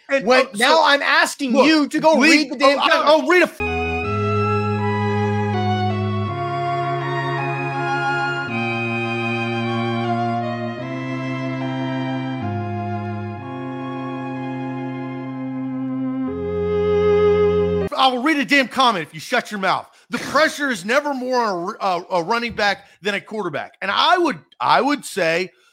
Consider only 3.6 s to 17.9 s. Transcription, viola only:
3.60 4.01 G#4 medium
4.05 4.79 G#4 medium
4.81 5.54 G#4 loud
5.52 6.26 F#4 medium
6.27 7.72 F4 loud
7.75 8.50 F4 medium
8.51 10.78 F4 medium
10.82 12.42 E4 medium
12.41 13.42 F4 medium
13.43 14.36 F4 medium
14.38 15.27 F4 medium
15.30 16.29 C4 medium
16.28 17.83 G#4 loud
17.81 17.88 G4 medium

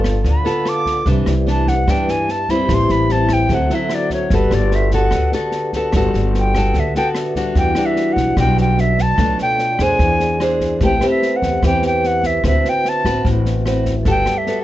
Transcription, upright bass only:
0.00 0.21 G1 medium
0.25 0.44 D2 medium
1.06 1.25 C2 loud
1.26 1.83 C2 medium
1.88 2.06 G2 medium
2.69 2.88 A1 loud
2.89 3.46 A1 medium
3.49 3.68 D2 loud
4.30 4.50 G1 loud
4.51 5.08 G1 loud
5.12 5.31 D2 medium
5.93 6.13 G1 loud
6.14 6.71 G1 loud
6.74 6.94 D2 medium
7.55 7.75 E2 medium
8.16 8.36 B1 medium
8.37 9.14 B1 loud
9.18 9.37 B1 loud
9.79 9.98 F2 medium
9.99 10.77 E2 loud
10.81 11.00 A1 loud
11.42 11.61 E2 medium
11.63 12.40 E2 loud
12.44 12.63 D2 loud
13.05 13.24 A1 medium
13.25 14.02 A1 loud
14.05 14.25 G1 loud

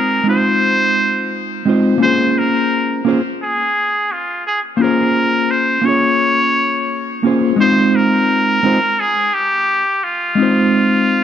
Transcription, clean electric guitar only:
0.00 0.22 G#3 medium
0.00 0.22 C4 medium
0.00 0.23 D#4 medium
0.00 0.24 F4 medium
0.00 0.25 C5 medium
0.24 1.61 G#3 medium
0.24 1.62 C4 medium
0.24 1.63 D#4 medium
0.29 1.64 F4 medium
0.29 1.65 C5 medium
1.65 1.97 G#3 medium
1.65 1.98 C4 medium
1.65 1.98 D#4 medium
1.65 1.99 F4 medium
1.65 1.99 C5 medium
1.98 3.01 A#3 medium
1.98 3.02 C#4 medium
1.98 3.03 F4 medium
2.04 3.04 G#4 medium
2.04 3.05 C5 loud
3.05 3.19 A#3 loud
3.05 3.20 C#4 medium
3.05 3.20 F4 medium
3.05 3.20 G#4 medium
3.05 3.21 C5 loud
4.77 5.80 A#3 medium
4.77 5.81 C#4 medium
4.77 5.82 F4 medium
4.82 5.82 G#4 medium
4.82 5.83 C5 medium
5.82 7.19 A#3 medium
5.82 7.20 C#4 medium
5.82 7.21 F4 medium
5.87 7.22 G#4 medium
5.87 7.23 C#5 medium
7.23 7.55 A#3 medium
7.23 7.56 C#4 medium
7.23 7.56 F4 medium
7.23 7.57 G#4 medium
7.23 7.57 C5 medium
7.56 8.59 G#3 medium
7.56 8.60 C4 medium
7.56 8.61 D#4 medium
7.62 8.62 F4 medium
7.62 8.63 C5 loud
8.63 8.77 G#3 loud
8.63 8.78 C4 medium
8.63 8.78 D#4 medium
8.63 8.79 F4 medium
8.63 8.79 C5 loud
10.35 11.23 G#3 medium
10.35 11.23 C4 medium
10.35 11.23 D#4 medium
10.41 11.23 F4 medium
10.41 11.23 C5 medium

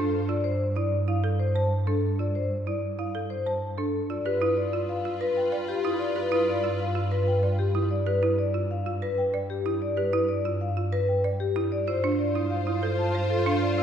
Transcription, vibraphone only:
0.00 0.18 A4 medium
0.28 0.49 D5 medium
0.44 0.65 C5 medium
0.76 0.97 D5 medium
1.08 1.29 F5 medium
1.39 1.60 C5 medium
1.55 1.76 A5 medium
1.87 2.08 A4 medium
2.20 2.40 D5 medium
2.35 2.56 C5 medium
2.67 2.88 D5 medium
2.99 3.19 F5 medium
3.30 3.51 C5 medium
3.46 3.67 A5 medium
3.78 3.99 A4 medium
4.10 4.30 D5 medium
4.25 4.46 B4 medium
4.57 4.78 D5 medium
4.89 5.10 F5 medium
5.21 5.42 B4 medium
5.37 5.57 G5 medium
5.68 5.89 G4 medium
5.99 6.21 D5 medium
6.16 6.37 B4 medium
6.48 6.69 D5 medium
6.80 7.00 F5 medium
7.11 7.32 B4 medium
7.27 7.48 G5 medium
7.59 7.80 G4 medium
7.91 8.11 D5 medium
8.07 8.27 B4 medium
8.39 8.59 D5 medium
8.71 8.91 F5 medium
9.03 9.23 B4 medium
9.18 9.38 G5 medium
9.50 9.70 G4 medium
9.82 10.02 D5 medium
9.97 10.18 B4 medium
10.29 10.49 D5 medium
10.61 10.81 F5 medium
10.92 11.13 B4 medium
11.09 11.29 G5 medium
11.40 11.61 G4 medium
11.72 11.92 D5 medium
11.87 12.08 C5 medium
12.19 12.40 D5 medium
12.50 12.71 F5 medium
12.82 13.03 C5 medium
12.99 13.19 A5 medium
13.30 13.51 A4 medium
13.62 13.82 D5 medium
13.77 13.82 C5 medium

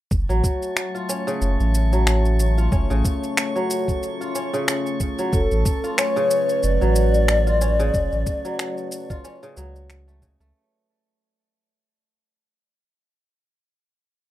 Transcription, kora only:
0.29 1.31 F#3 medium
0.95 1.99 F4 medium
1.09 2.72 C#4 medium
1.27 2.89 C#3 medium
1.93 2.94 F#3 medium
2.58 3.62 F4 medium
2.72 4.35 C#4 medium
2.90 4.52 C#3 loud
3.56 4.57 F#3 medium
4.21 5.25 F4 medium
4.35 5.98 C#4 medium
4.53 5.38 C#3 medium
5.19 5.38 F#3 medium
5.84 6.87 F4 medium
5.98 7.61 C#4 medium
6.16 7.78 C#3 medium
6.81 7.83 F#3 medium
7.47 8.51 F4 medium
7.61 9.24 C#4 medium
7.79 9.42 C#3 loud
8.45 9.46 F#3 medium
9.10 9.63 F4 medium
9.24 10.98 C#4 medium
9.43 10.21 C#3 loud
9.57 10.27 F#3 medium
10.08 10.40 A3 medium
10.22 10.60 C#3 medium
10.40 12.40 A3 loud

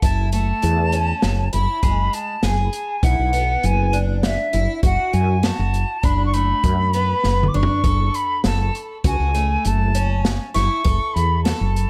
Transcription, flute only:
0.02 0.31 A5 medium
0.32 1.49 A5 medium
1.53 2.15 B5 medium
2.14 2.45 A5 medium
2.44 3.05 G#5 medium
3.04 3.67 F#5 medium
3.65 3.98 G#5 medium
4.25 4.80 E5 medium
4.85 5.15 F#5 medium
5.13 5.46 G#5 medium
5.45 6.06 A5 medium
6.05 6.25 B5 medium
6.26 6.35 C#6 medium
6.34 7.49 B5 medium
7.48 7.57 D6 medium
7.56 8.17 C#6 medium
8.15 8.45 B5 medium
8.45 8.76 A5 medium
9.07 9.68 G#5 medium
9.67 10.26 A5 medium
10.54 11.15 C#6 medium
11.14 11.43 B5 medium
11.44 11.90 A5 medium

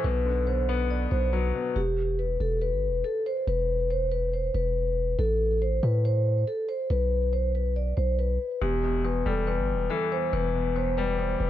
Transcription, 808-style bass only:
0.04 1.08 B1 loud
1.12 1.53 B1 loud
1.76 2.38 E1 loud
2.40 2.74 E1 loud
2.72 2.90 G1 loud
2.88 3.04 E1 loud
3.47 4.51 E1 loud
4.54 5.16 E1 loud
5.19 5.81 A1 loud
5.83 6.45 A2 loud
6.90 7.93 B1 loud
7.97 8.39 B1 loud
8.62 9.23 E1 loud
9.26 9.60 E1 loud
9.58 9.76 G1 loud
9.74 9.89 E1 loud
10.33 11.36 E1 loud
11.40 11.49 E1 loud

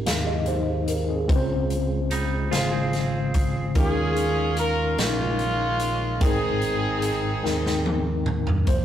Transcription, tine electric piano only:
0.00 1.31 G#2 medium
0.00 1.28 G#3 medium
0.00 1.09 C4 medium
0.00 0.48 D#4 medium
0.00 0.27 G4 medium
0.00 0.88 A#4 medium
0.06 0.26 G#4 soft
0.06 0.26 F5 medium
0.27 0.46 G4 medium
0.27 0.46 D#5 medium
0.48 0.87 D#4 medium
0.48 0.86 C5 medium
0.88 1.07 A#4 medium
1.09 1.27 C4 medium
1.09 1.48 G#4 medium
1.28 2.48 C#3 medium
1.28 2.28 G#3 medium
1.28 2.29 C4 medium
1.28 2.29 C#4 medium
1.28 2.29 F4 medium
1.28 1.36 B4 medium
1.36 2.32 C5 loud
2.51 3.52 C#3 medium
2.51 3.52 G#3 medium
2.51 3.52 F4 medium
2.51 3.51 C5 medium
2.51 3.52 F5 medium
3.75 4.94 D#3 medium
3.75 3.81 G3 medium
3.75 4.75 C#4 medium
3.75 4.75 D#4 medium
3.75 4.75 F4 medium
3.75 4.76 A#4 medium
3.81 4.78 G#3 medium
4.97 5.98 G#3 medium
4.97 5.98 C#4 medium
4.97 5.98 D#4 medium
4.97 5.98 F4 medium
4.97 5.99 A#4 medium
6.20 7.40 G#2 medium
6.20 7.21 G#3 medium
6.20 7.21 C4 medium
6.20 7.21 D#4 medium
6.20 7.21 A#4 medium
6.20 7.21 G5 medium
7.43 8.44 G#3 medium
7.43 8.44 C4 medium
7.43 8.44 D#4 medium
7.43 8.44 A#4 medium
7.43 8.44 G5 medium
8.67 8.85 C3 soft
8.67 8.85 F3 soft
8.67 8.85 A#3 medium
8.67 8.85 C5 medium

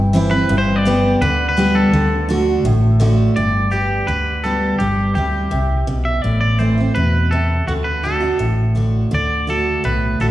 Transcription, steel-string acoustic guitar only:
0.00 0.46 G2 medium
0.13 0.31 E3 medium
0.13 0.31 G3 medium
0.13 0.31 C4 medium
0.13 0.29 E4 loud
0.30 0.49 C4 medium
0.30 0.48 E4 medium
0.49 1.17 G2 medium
0.85 1.19 G3 medium
0.85 1.20 B3 medium
0.85 1.20 D4 medium
0.85 1.20 G4 loud
1.22 1.89 D3 medium
1.57 1.91 G3 medium
1.57 1.91 B3 medium
1.57 1.92 D4 medium
1.57 1.92 G4 loud
1.93 2.27 D3 medium
2.29 2.63 D3 medium
2.29 2.63 A3 medium
2.29 2.63 D4 loud
2.29 2.63 F#4 medium
2.65 3.33 A2 medium
3.00 3.34 D3 medium
3.00 3.34 A3 medium
3.00 3.35 D4 medium
3.00 3.35 F#4 loud
3.37 4.04 G2 medium
3.71 4.06 G3 soft
3.71 4.06 B3 soft
3.71 4.06 D4 medium
3.71 4.07 G4 medium
4.08 4.76 D3 medium
4.44 4.78 G3 medium
4.44 4.78 B3 medium
4.44 4.79 D4 soft
4.44 4.79 G4 medium
4.80 5.14 G3 medium
5.15 5.50 G3 soft
5.15 5.50 C4 medium
5.15 5.51 E4 medium
5.51 5.86 C3 medium
5.87 6.22 B2 medium
6.24 6.92 A2 medium
6.59 6.77 E3 medium
6.59 6.77 A3 medium
6.59 6.77 C4 medium
6.59 6.76 E4 medium
6.78 6.96 C4 soft
6.78 6.95 E4 soft
6.96 7.30 B2 medium
7.32 7.66 C3 medium
7.68 8.02 D3 medium
8.03 8.21 D3 soft
8.03 8.21 A3 medium
8.03 8.21 D4 medium
8.03 8.19 F#4 medium
8.20 8.39 D4 soft
8.20 8.38 F#4 soft
8.39 9.08 A2 medium
8.75 9.09 D3 soft
8.75 9.10 A3 medium
8.75 9.10 D4 medium
8.75 9.11 F#4 medium
9.11 9.46 D3 medium
9.47 9.82 D3 medium
9.47 9.82 A3 medium
9.47 9.82 D4 medium
9.47 9.83 F#4 medium
9.84 10.31 A2 medium
10.20 10.31 D3 medium
10.20 10.31 A3 medium
10.20 10.31 D4 medium
10.20 10.31 F#4 medium

